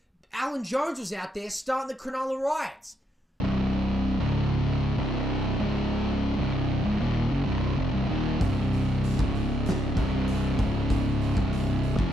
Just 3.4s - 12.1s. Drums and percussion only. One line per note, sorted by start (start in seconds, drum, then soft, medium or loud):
8.41 kick loud
8.41 open hi-hat medium
8.73 open hi-hat soft
9.04 open hi-hat medium
9.19 kick loud
9.35 open hi-hat soft
9.66 snare loud
9.66 open hi-hat medium
9.97 kick loud
9.97 open hi-hat medium
10.28 open hi-hat medium
10.59 kick loud
10.59 open hi-hat medium
10.90 kick loud
10.90 open hi-hat medium
11.22 open hi-hat soft
11.37 kick loud
11.53 open hi-hat medium
11.83 open hi-hat soft
11.99 kick loud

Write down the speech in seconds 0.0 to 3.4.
Alan Jones was out there starting the Cronulla riots.